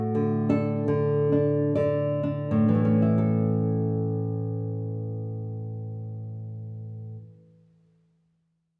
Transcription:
Already playing: A2 A3 F#4
0.15 D3
0.49 D4 A4
0.88 D3
1.32 D4
1.75 D3 D5
2.23 D4
2.51 A2
2.68 E3
2.75 A3
2.85 C#4
3.02 E4
3.18 A4

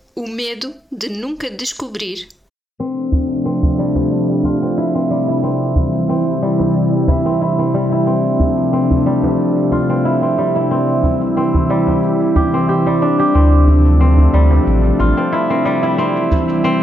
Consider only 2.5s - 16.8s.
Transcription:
2.80 C3 F3 A3 C4 D4, cabasa
2.98 cabasa
3.12 djembe tone, djembe bass, cabasa
3.31 cabasa
3.45 C4, cabasa
3.63 djembe tone, djembe bass
3.79 G3, cabasa
3.95 djembe slap, djembe tone, cabasa
4.12 cabasa
4.30 cabasa
4.43 F4, djembe tone, cabasa
4.62 C4, cabasa
4.77 E4, cabasa
4.95 C4
5.10 G3, cabasa
5.28 E4, cabasa
5.43 E3 G3 C4 E4, cabasa
5.61 cabasa
5.76 djembe bass, cabasa
5.94 cabasa
6.09 C4, cabasa
6.27 cabasa
6.42 G3, cabasa
6.59 djembe slap, djembe tone, cabasa
6.76 cabasa
6.93 cabasa
7.08 E4, djembe slap, djembe bass, cabasa
7.26 C4, cabasa
7.41 E4, cabasa
7.59 C4, cabasa
7.74 G3, cabasa
7.92 E4, cabasa
8.07 F3 A3 C4 D4, cabasa
8.25 cabasa
8.40 djembe tone, djembe bass, cabasa
8.58 cabasa
8.73 C4, cabasa
8.90 djembe tone, djembe bass, cabasa
9.06 G3, cabasa
9.23 djembe slap, djembe tone, cabasa
9.39 cabasa
9.57 cabasa
9.71 F4, djembe tone, cabasa
9.90 C4, cabasa
10.05 E4, cabasa
10.23 C4, cabasa
10.38 G3, cabasa
10.55 E4, cabasa
10.71 E3 G3 C4 E4, cabasa
10.88 cabasa
11.03 djembe tone, djembe bass, cabasa
11.21 cabasa
11.37 C4, cabasa
11.54 djembe bass, cabasa
11.70 G3, cabasa
11.87 djembe slap, djembe tone, cabasa
12.03 cabasa
12.21 cabasa
12.36 G4, djembe slap, djembe bass, cabasa
12.53 C4, cabasa
12.69 G4, cabasa
12.86 G3, djembe slap, cabasa
13.02 D4, cabasa
13.19 G4, cabasa
13.34 D2 F3 A3 C4 D4, cabasa
13.53 cabasa
13.67 djembe tone, djembe bass, cabasa
13.86 cabasa
14.00 C4, cabasa
14.18 djembe tone, djembe bass, cabasa
14.33 D2 G3, cabasa
14.51 djembe slap, djembe tone, cabasa
14.67 A1, cabasa
14.84 cabasa
14.99 A1 F4, djembe tone, cabasa
15.17 C4, cabasa
15.32 E4, cabasa
15.50 C4, cabasa
15.65 G3, cabasa
15.83 E4, cabasa
15.98 E3 G3 C4 E4, cabasa
16.16 cabasa
16.31 djembe bass, cabasa
16.49 cabasa
16.64 C4, cabasa

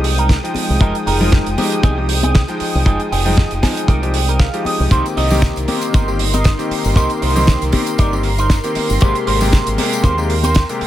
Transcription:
Already playing: C2 G#3 G5 D#6
0.04 muted clean electric guitar stroke, open hi-hat
0.18 D#4 G4 A#4, closed hi-hat
0.29 kick, snare, closed hi-hat
0.43 F3 G#3 D#4 G5, closed hi-hat
0.55 muted clean electric guitar stroke, muted fingered electric bass stroke, open hi-hat, high conga
0.70 C2
0.80 F1 F3 G#3 D#4 G4 A#4 G5, kick, closed hi-hat
0.95 closed hi-hat
1.06 F1 D#4 G4 A#4, open hi-hat
1.20 F3 G#3 D#4 G5, low conga
1.32 kick, snare, closed hi-hat
1.46 F1, closed hi-hat
1.57 F3 G#3 D#4 G4, open hi-hat, high conga
1.72 closed hi-hat
1.83 C2 D#4 G4 G#4, kick, closed hi-hat, high conga
1.97 F3 G#3 D#4 G4
2.09 muted clean electric guitar stroke, open hi-hat
2.23 D#4 G4 G#4, closed hi-hat, high conga
2.35 kick, snare, closed hi-hat
2.48 F3 G#3 D#4 G5, closed hi-hat
2.60 muted clean electric guitar stroke, muted fingered electric bass stroke, open hi-hat
2.75 C2
2.85 F1 F3 G#3 D#4 G4 G#4 G5, kick, closed hi-hat
3.00 closed hi-hat
3.11 F1 D#4 G4 G#4, open hi-hat
3.25 F3 G#3 D#4 G5, low conga
3.37 kick, snare, closed hi-hat
3.51 F1, closed hi-hat
3.62 F3 G#3 D#4 G#5, kick, snare, open hi-hat, high conga
3.77 closed hi-hat
3.88 C2 D#4 G4 A#4 G5, kick, closed hi-hat
4.02 F3 G#3 D#4 G4, closed hi-hat
4.14 muted clean electric guitar stroke, open hi-hat
4.28 D#4 G4 A#4, closed hi-hat
4.40 F5, kick, snare, closed hi-hat
4.53 F3 G#3 D#4 G4, closed hi-hat
4.65 D#5, muted clean electric guitar stroke, muted fingered electric bass stroke, open hi-hat, high conga
4.80 C2
4.91 C2 D#3 A#3 C4 D#4 G4 A#4 C5 C6, kick, closed hi-hat, tambourine
5.06 closed hi-hat, tambourine
5.17 C2 D#4 A#4 D#5, open hi-hat
5.30 D#3 A#3 C4 G4, tambourine, low conga
5.42 kick, snare, closed hi-hat, tambourine
5.56 C2, closed hi-hat, tambourine
5.68 D#3 A#3 C4 G4, open hi-hat, high conga
5.82 closed hi-hat, tambourine
5.93 G1 D#4 A#4 C5, kick, closed hi-hat, tambourine, high conga
6.07 D#3 A#3 C4 G4, tambourine
6.19 muted clean electric guitar stroke, open hi-hat
6.33 D#4 A#4 D#5, closed hi-hat, tambourine, high conga
6.44 kick, snare, closed hi-hat, tambourine
6.58 D#3 A#3 C4 G4, closed hi-hat, tambourine
6.70 muted clean electric guitar stroke, muted fingered electric bass stroke, open hi-hat
6.85 G1, tambourine
6.95 C2 D#3 A#3 C4 D#4 G4 A#4 C5, kick, closed hi-hat, tambourine
7.10 closed hi-hat, tambourine
7.22 C2 D#4 A#4 C5, open hi-hat
7.35 D#3 A#3 C4 G4, tambourine, low conga
7.47 kick, snare, closed hi-hat, tambourine
7.61 C2, closed hi-hat, tambourine
7.72 D#3 A#3 C4 G4, kick, open hi-hat, high conga
7.87 closed hi-hat, tambourine
7.98 G1 D#4 A#4 D5, kick, closed hi-hat, tambourine
8.12 D#3 A#3 C4 G4, tambourine
8.23 muted clean electric guitar stroke, open hi-hat
8.38 D#4 A#4 C5, closed hi-hat, tambourine
8.50 kick, snare, closed hi-hat, tambourine
8.64 D#3 A#3 C4 G4, closed hi-hat, tambourine
8.75 muted clean electric guitar stroke, muted fingered electric bass stroke, open hi-hat, high conga
8.90 G1, tambourine
9.00 G#1 C3 G#3 A#3 G4 A#4 C5 G5, kick, closed hi-hat, tambourine
9.15 closed hi-hat, tambourine
9.27 G#1 G4 A#4 C5, open hi-hat
9.41 C3 G#3 A#3 G4, tambourine, low conga
9.52 kick, snare, closed hi-hat, tambourine
9.67 G#1, closed hi-hat, tambourine
9.78 C3 G#3 A#3 G4, open hi-hat, high conga
9.93 closed hi-hat, tambourine
10.03 D#2 G4 A#4 C5, kick, closed hi-hat, tambourine, high conga
10.17 C3 G#3 A#3 G4, tambourine
10.29 muted clean electric guitar stroke, open hi-hat
10.43 G4 A#4 C5, closed hi-hat, tambourine, high conga
10.55 kick, snare, closed hi-hat, tambourine
10.69 C3 G#3 A#3 G4, closed hi-hat, tambourine
10.81 muted clean electric guitar stroke, muted fingered electric bass stroke, open hi-hat

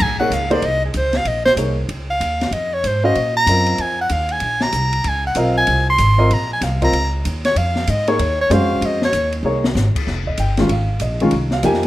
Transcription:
0.00 A#1 G#5, kick, crash
0.19 A#3 D#4 G#4 C#5 F#5
0.30 C#2 F5, hi-hat pedal, ride
0.50 A#3 D#4 G#4 C5 D5, ride
0.62 C2 D#5, ride
0.86 G#4
0.94 C#2 C5, hi-hat pedal, ride
1.13 snare, ride
1.17 F5
1.25 A#1 D#5, ride
1.45 C5, snare
1.56 C2 A#3 D#4 G#4 C#5, hi-hat pedal, ride
1.89 C#2, ride
2.10 F5
2.20 D#2, hi-hat pedal, ride
2.41 snare, ride
2.51 F2 D#5, ride
2.74 C#5
2.84 G#2 C5, hi-hat pedal, ride
3.04 C#4 F#4 C5 D#5 F5
3.15 A#2, ride
3.37 A#5
3.46 F#2 C4 F4 A#4 D#5, hi-hat pedal, ride
3.66 ride
3.78 F2 G#5, ride
4.01 F#5
4.09 D#2 F5, hi-hat pedal, ride
4.29 G#5, ride
4.40 A#1, ride
4.61 A#5, snare
4.72 C2, hi-hat pedal, ride
4.93 ride
5.04 C#2, ride
5.08 G#5
5.27 F#5
5.35 B1 C4 F4 A#4 D#5, hi-hat pedal, ride
5.39 F5
5.57 G#5
5.67 C2, ride
5.90 C6
5.98 G#1, hi-hat pedal, ride
6.18 C4 F4 A#4 D#5
6.31 A#1 A#5, ride
6.53 G#5
6.61 C2 F5, snare, hi-hat pedal, ride
6.82 C4 F4 A#4 D#5 A#5, kick, ride
6.93 C#2, ride
7.25 D#2, hi-hat pedal, ride
7.45 C#5, snare, ride
7.56 F2 F5, ride
7.76 snare
7.87 G#2 D#5, hi-hat pedal, ride
8.07 A#3 D#4 G#4 C#5, ride
8.19 D#2, ride
8.41 C#5
8.50 F#2 G#3 C#4 F#4 C5 F5, hi-hat pedal, ride
8.61 F2
8.72 C#2
8.81 F2, ride
8.86 D#5
9.02 C#5, snare
9.13 D#2, hi-hat pedal, ride
9.32 ride
9.43 C2 A#3 D#4 G#4 C#5
9.64 snare
9.75 G#1, snare, hi-hat pedal
9.95 muted upright bass stroke, kick, crash
10.07 F1, snare
10.27 D#5, kick
10.37 G1 G5, hi-hat pedal, ride
10.57 D#3 G#3 C#4 F4, snare, ride
10.69 G#1 F5, ride
11.00 A#1 D#5, hi-hat pedal, ride
11.20 D#3 G#3 C#4 F4, ride
11.31 C2, ride
11.51 F5, snare
11.63 F2 F3 A#3 D#4 G4 G#5, hi-hat pedal, ride
11.74 snare
11.83 ride

